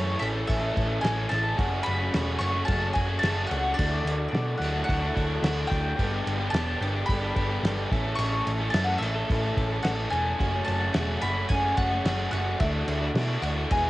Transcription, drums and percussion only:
0.22 crash
0.49 kick, crash
0.77 kick, crash
1.04 snare, crash
1.31 snare, crash
1.59 kick, crash
1.86 crash
2.14 snare, crash
2.41 crash
2.68 kick, crash
2.95 kick, crash
3.23 snare, crash
3.51 crash
3.79 kick, crash
4.07 crash
4.35 snare, crash
4.62 crash
4.89 kick, crash
5.17 kick, crash
5.44 snare, crash
5.72 kick, snare, crash
5.99 kick, crash
6.27 crash
6.54 snare, crash
6.82 crash
7.09 kick, crash
7.36 kick, crash
7.65 snare, crash
7.92 kick, snare, crash
8.19 crash
8.47 crash
8.74 snare, crash
9.02 crash
9.30 kick, crash
9.57 kick, crash
9.84 snare, crash
10.12 crash
10.40 kick, crash
10.68 crash
10.94 snare, crash
11.21 crash
11.50 kick, crash
11.78 kick, crash
12.05 snare, crash
12.33 crash
12.60 kick, crash
12.88 crash
13.15 snare, crash
13.43 crash
13.71 kick, crash

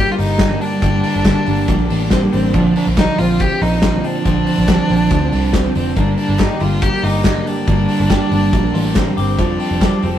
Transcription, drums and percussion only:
0.19 open hi-hat
0.39 kick, snare, clap, hi-hat pedal, ride
0.61 open hi-hat
0.82 kick, hi-hat pedal, ride
1.03 open hi-hat
1.24 kick, snare, clap, hi-hat pedal, ride
1.46 open hi-hat
1.68 kick, hi-hat pedal, ride
1.90 open hi-hat
2.10 kick, snare, clap, hi-hat pedal, ride
2.33 open hi-hat
2.54 kick, hi-hat pedal, ride
2.76 open hi-hat
2.97 kick, snare, clap, hi-hat pedal, ride
3.18 open hi-hat
3.40 kick, hi-hat pedal, ride
3.62 open hi-hat
3.82 kick, snare, clap, hi-hat pedal, ride
4.04 open hi-hat
4.25 kick, hi-hat pedal, ride
4.47 open hi-hat
4.68 kick, snare, clap, hi-hat pedal, ride
4.89 open hi-hat
5.10 kick, hi-hat pedal, ride
5.32 open hi-hat
5.53 kick, snare, clap, hi-hat pedal, ride
5.75 open hi-hat
5.96 kick, hi-hat pedal, ride
6.18 open hi-hat
6.39 kick, snare, clap, hi-hat pedal, ride
6.60 open hi-hat
6.82 kick, hi-hat pedal, ride
7.04 open hi-hat
7.24 kick, snare, clap, hi-hat pedal, ride
7.47 open hi-hat
7.67 kick, hi-hat pedal, ride
7.88 open hi-hat
8.10 kick, snare, clap, hi-hat pedal, ride
8.31 open hi-hat
8.53 kick, hi-hat pedal, ride
8.75 open hi-hat
8.95 kick, snare, clap, hi-hat pedal, ride
9.18 open hi-hat
9.39 kick, hi-hat pedal, ride
9.60 open hi-hat
9.81 kick, snare, clap, hi-hat pedal, ride
10.02 open hi-hat

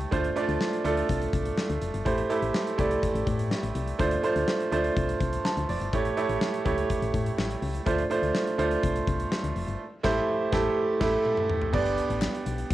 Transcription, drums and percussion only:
0.00 closed hi-hat
0.12 kick, closed hi-hat
0.24 closed hi-hat
0.36 closed hi-hat
0.49 closed hi-hat
0.61 snare
0.73 closed hi-hat
0.85 closed hi-hat
0.97 closed hi-hat
1.09 kick, closed hi-hat
1.22 closed hi-hat
1.33 kick, closed hi-hat
1.45 closed hi-hat
1.58 snare
1.70 closed hi-hat
1.82 closed hi-hat
1.94 closed hi-hat
2.06 kick, closed hi-hat
2.18 closed hi-hat
2.30 closed hi-hat
2.42 closed hi-hat
2.54 snare
2.67 closed hi-hat
2.79 kick, closed hi-hat
2.91 closed hi-hat
3.03 kick, closed hi-hat
3.15 closed hi-hat
3.27 kick, closed hi-hat
3.39 closed hi-hat
3.51 snare
3.63 closed hi-hat
3.75 closed hi-hat
3.87 closed hi-hat
3.99 kick, closed hi-hat
4.11 closed hi-hat
4.24 closed hi-hat
4.36 closed hi-hat
4.48 snare
4.60 closed hi-hat
4.72 closed hi-hat
4.84 closed hi-hat
4.97 kick, closed hi-hat
5.09 closed hi-hat
5.21 kick, closed hi-hat
5.33 closed hi-hat
5.45 snare
5.57 closed hi-hat
5.69 open hi-hat
5.81 closed hi-hat
5.93 kick, closed hi-hat
6.05 closed hi-hat
6.17 closed hi-hat
6.29 closed hi-hat
6.41 snare
6.54 closed hi-hat
6.66 kick, closed hi-hat
6.78 closed hi-hat
6.90 kick, closed hi-hat
7.02 closed hi-hat
7.14 kick, closed hi-hat
7.26 closed hi-hat
7.38 snare
7.51 closed hi-hat
7.62 open hi-hat
7.75 closed hi-hat
7.86 kick, closed hi-hat
7.98 closed hi-hat
8.11 closed hi-hat
8.23 closed hi-hat
8.35 snare
8.47 closed hi-hat
8.59 closed hi-hat
8.71 closed hi-hat
8.83 kick, closed hi-hat
8.96 closed hi-hat
9.07 kick, closed hi-hat
9.20 closed hi-hat
9.32 snare
9.44 closed hi-hat
9.56 open hi-hat
9.68 closed hi-hat
10.04 kick, snare, crash
10.53 kick, snare
11.01 kick, snare, crash
11.25 high tom
11.37 mid tom
11.50 mid tom
11.62 floor tom
11.74 kick, crash
11.86 closed hi-hat
11.98 closed hi-hat
12.10 closed hi-hat
12.22 snare, clap
12.35 closed hi-hat
12.46 closed hi-hat
12.58 closed hi-hat
12.70 kick, closed hi-hat

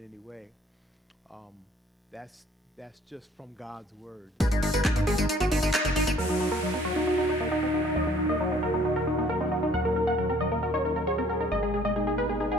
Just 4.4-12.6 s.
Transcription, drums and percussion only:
4.40 kick, closed hi-hat, tambourine
4.51 closed hi-hat, tambourine
4.63 open hi-hat
4.74 closed hi-hat, tambourine
4.85 kick, clap, closed hi-hat, tambourine
4.96 closed hi-hat, tambourine
5.07 open hi-hat
5.18 closed hi-hat, tambourine
5.29 closed hi-hat, tambourine
5.40 closed hi-hat, tambourine
5.52 open hi-hat
5.63 open hi-hat, tambourine
5.74 clap, closed hi-hat, tambourine
5.85 closed hi-hat, tambourine
5.96 open hi-hat
6.07 closed hi-hat, tambourine

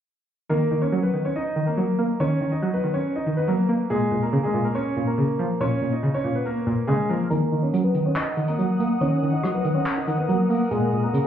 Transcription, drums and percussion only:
7.31 closed hi-hat
7.74 closed hi-hat
7.94 closed hi-hat
8.16 clap, closed hi-hat
8.37 closed hi-hat
8.48 closed hi-hat
8.59 closed hi-hat
8.80 closed hi-hat
9.01 closed hi-hat
9.44 cross-stick, closed hi-hat
9.65 closed hi-hat
9.86 clap, closed hi-hat
10.07 closed hi-hat
10.29 closed hi-hat
10.50 open hi-hat
10.71 closed hi-hat
11.14 closed hi-hat

